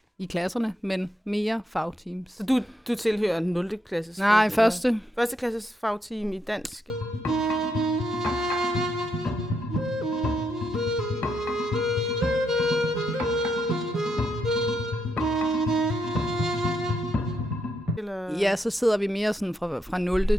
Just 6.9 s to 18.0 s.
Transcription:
6.90 7.01 A#4 medium
7.01 taiko low-mid medium
7.01 high woodblock soft
7.13 taiko low-mid medium
7.13 taiko high soft
7.25 7.72 D#4 medium
7.25 taiko rim medium
7.25 taiko medium
7.25 taiko high medium
7.25 high woodblock soft
7.50 taiko rim medium
7.50 taiko high soft
7.63 taiko high soft
7.63 high woodblock soft
7.74 8.00 D#4 medium
7.74 taiko low-mid medium
7.74 taiko high medium
7.74 high woodblock soft
7.99 9.48 F4 medium
7.99 taiko low-mid medium
8.13 taiko high soft
8.13 high woodblock soft
8.25 taiko rim medium
8.25 taiko loud
8.25 taiko high medium
8.25 high woodblock soft
8.50 taiko rim medium
8.62 taiko high soft
8.62 high woodblock soft
8.75 taiko low-mid medium
8.75 taiko mid medium
8.75 taiko high medium
8.75 high woodblock soft
8.99 high woodblock soft
9.13 taiko low-mid medium
9.13 taiko mid medium
9.13 taiko high soft
9.25 taiko medium
9.25 taiko low-mid medium
9.25 taiko mid medium
9.25 taiko high medium
9.25 high woodblock soft
9.38 taiko low-mid medium
9.38 taiko mid medium
9.50 taiko low-mid medium
9.50 taiko mid medium
9.50 taiko high soft
9.62 taiko high soft
9.62 high woodblock soft
9.69 9.78 D#4 soft
9.74 10.03 C5 medium
9.74 taiko low-mid medium
9.74 taiko mid medium
9.74 taiko high medium
9.74 high woodblock soft
10.02 10.52 D#4 medium
10.12 taiko high soft
10.12 high woodblock soft
10.23 taiko loud
10.23 taiko low-mid medium
10.23 taiko high medium
10.23 high woodblock medium
10.50 10.76 F4 medium
10.61 taiko low-mid medium
10.61 taiko high soft
10.61 high woodblock soft
10.74 11.01 A#4 medium
10.74 taiko low-mid medium
10.74 taiko high medium
10.74 high woodblock soft
10.87 taiko low-mid medium
10.98 11.23 G#4 medium
10.98 taiko low-mid medium
10.98 high woodblock soft
11.10 taiko low-mid medium
11.10 taiko high soft
11.23 11.76 G#4 medium
11.23 taiko rim medium
11.23 taiko loud
11.23 taiko high medium
11.23 high woodblock medium
11.47 taiko rim medium
11.47 taiko high soft
11.60 taiko high medium
11.60 high woodblock soft
11.71 12.23 A#4 medium
11.71 taiko low-mid medium
11.71 taiko high medium
11.71 high woodblock soft
11.97 taiko low-mid medium
12.10 taiko high soft
12.10 high woodblock soft
12.21 12.46 C5 loud
12.21 taiko medium
12.21 taiko mid medium
12.21 taiko high medium
12.21 high woodblock medium
12.47 12.93 A#4 loud
12.59 taiko mid medium
12.59 taiko high soft
12.59 high woodblock soft
12.71 taiko mid medium
12.71 taiko high medium
12.71 high woodblock soft
12.84 taiko mid medium
12.95 13.16 G#4 medium
12.95 taiko mid medium
12.95 high woodblock soft
13.08 taiko mid medium
13.08 taiko high medium
13.14 13.23 C5 medium
13.20 13.72 A#4 medium
13.20 taiko rim medium
13.20 taiko medium
13.20 taiko high medium
13.20 high woodblock medium
13.45 taiko rim medium
13.45 taiko high soft
13.57 taiko high medium
13.57 high woodblock soft
13.69 13.94 F4 medium
13.69 taiko mid loud
13.69 taiko high medium
13.69 high woodblock soft
13.94 14.40 G#4 medium
13.94 taiko mid medium
14.06 taiko high medium
14.06 high woodblock soft
14.18 taiko medium
14.18 taiko low-mid loud
14.18 taiko high medium
14.18 high woodblock medium
14.43 14.90 A#4 medium
14.43 taiko low-mid medium
14.55 taiko high medium
14.55 high woodblock soft
14.67 taiko low-mid medium
14.67 taiko high medium
14.67 high woodblock soft
14.79 taiko low-mid medium
14.92 taiko low-mid medium
14.92 high woodblock soft
15.05 taiko low-mid medium
15.05 taiko high medium
15.17 15.64 D#4 medium
15.17 taiko rim medium
15.17 taiko loud
15.17 taiko high medium
15.17 high woodblock medium
15.41 taiko rim medium
15.41 taiko high soft
15.54 taiko high medium
15.54 high woodblock soft
15.66 15.92 D#4 medium
15.66 taiko low-mid medium
15.66 taiko high medium
15.66 high woodblock soft
15.90 17.39 F4 medium
15.90 taiko low-mid loud
16.04 taiko high medium
16.04 high woodblock soft
16.15 taiko loud
16.15 taiko low-mid loud
16.15 taiko mid loud
16.15 taiko high medium
16.15 high woodblock medium
16.39 taiko low-mid loud
16.39 taiko mid loud
16.53 taiko high medium
16.53 high woodblock soft
16.64 taiko low-mid loud
16.64 taiko mid medium
16.64 taiko high medium
16.64 high woodblock soft
16.89 taiko low-mid loud
16.89 taiko mid medium
16.89 high woodblock soft
17.03 taiko high medium
17.14 taiko loud
17.14 taiko low-mid medium
17.14 taiko mid medium
17.14 taiko high medium
17.14 high woodblock medium
17.27 taiko low-mid medium
17.27 taiko mid medium
17.39 taiko low-mid medium
17.39 taiko mid medium
17.39 taiko high soft
17.51 taiko low-mid medium
17.51 taiko mid medium
17.51 taiko high medium
17.51 high woodblock soft
17.64 taiko high medium
17.64 high woodblock medium
17.88 taiko low-mid loud
17.88 taiko mid loud

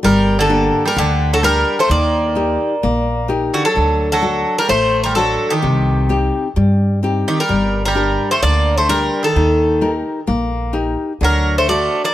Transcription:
0.03 0.69 G1 medium
0.03 0.49 G3 medium
0.03 0.37 G3 medium
0.03 0.37 A#4 medium
0.39 0.82 D3 medium
0.39 0.83 A4 medium
0.49 0.87 A#3 medium
0.49 0.87 D4 soft
0.49 0.87 G4 soft
0.85 0.96 G3 medium
0.85 0.97 A#4 medium
0.96 1.62 D2 medium
0.96 1.42 D3 medium
0.96 1.31 D3 medium
0.96 1.30 G4 medium
1.33 1.43 F#3 medium
1.33 1.44 A4 medium
1.43 1.76 G3 medium
1.43 1.81 D4 medium
1.43 1.81 G4 soft
1.43 1.81 A#4 medium
1.43 1.80 A#4 medium
1.79 1.90 A3 medium
1.79 1.91 C5 medium
1.89 2.55 D#2 loud
1.89 2.35 D#3 medium
1.89 3.26 A#3 medium
1.89 3.26 D5 medium
2.35 2.73 D#4 soft
2.35 2.74 G4 soft
2.35 2.74 A#4 medium
2.83 3.49 A#1 medium
2.83 3.28 A#3 medium
3.28 3.66 D#4 soft
3.28 3.67 G4 soft
3.28 3.67 A#4 medium
3.54 3.64 D3 medium
3.54 3.65 F#4 medium
3.65 4.08 F#3 medium
3.65 4.11 A4 medium
3.76 4.42 D2 medium
3.76 4.21 D3 medium
4.12 4.56 F#3 medium
4.12 4.55 A4 medium
4.22 4.60 D4 soft
4.22 4.60 F#4 soft
4.22 4.60 A4 medium
4.58 4.69 G3 medium
4.58 4.69 A#4 medium
4.68 5.35 A1 medium
4.68 5.14 A3 medium
4.68 5.02 A3 medium
4.68 5.03 C5 medium
5.04 5.16 G3 medium
5.04 5.15 A#4 medium
5.15 5.50 F#3 medium
5.15 5.53 D4 medium
5.15 5.53 F#4 soft
5.15 5.52 A4 medium
5.15 5.54 A4 medium
5.50 6.17 D#3 medium
5.50 6.17 G4 medium
5.62 6.29 C2 medium
5.62 6.08 C3 medium
6.09 6.47 C4 medium
6.09 6.47 D#4 soft
6.09 6.47 G4 medium
6.56 7.22 G2 medium
6.56 7.01 G3 medium
7.03 7.40 C4 soft
7.03 7.41 D#4 soft
7.03 7.41 G4 medium
7.28 7.38 D#3 medium
7.28 7.38 G4 medium
7.40 7.83 G3 medium
7.40 7.82 A#4 medium
7.49 8.15 G1 loud
7.49 7.94 G3 medium
7.86 8.30 G3 medium
7.86 8.31 A#4 medium
7.95 8.33 D4 soft
7.95 8.33 G4 soft
7.95 8.34 A#4 medium
8.31 8.43 A3 medium
8.31 8.42 C5 medium
8.42 9.08 D2 medium
8.42 8.88 D3 medium
8.42 8.76 A#3 medium
8.42 8.75 D5 medium
8.78 8.89 A3 medium
8.78 8.89 C5 medium
8.89 9.22 G3 medium
8.89 9.26 D4 soft
8.89 9.27 G4 soft
8.89 9.22 A#4 medium
8.89 9.27 A#4 medium
9.23 9.90 D#3 medium
9.23 9.90 A4 medium
9.36 10.01 D#2 medium
9.36 9.81 D#3 medium
9.81 10.19 D#4 soft
9.81 10.19 G4 soft
9.81 10.20 A#4 medium
10.27 10.94 A#1 medium
10.27 10.74 A#3 medium
10.73 11.12 D#4 soft
10.73 11.12 G4 soft
10.73 11.12 A#4 soft
11.21 11.87 D2 medium
11.21 11.67 D3 medium
11.21 11.55 F#3 medium
11.21 11.56 A#4 medium
11.58 11.69 A3 medium
11.58 11.69 C5 medium
11.68 12.03 A3 medium
11.68 12.06 D4 soft
11.68 12.06 F#4 soft
11.68 12.06 A4 medium
11.68 12.02 D5 loud
12.04 12.13 A#3 medium
12.04 12.13 D5 medium

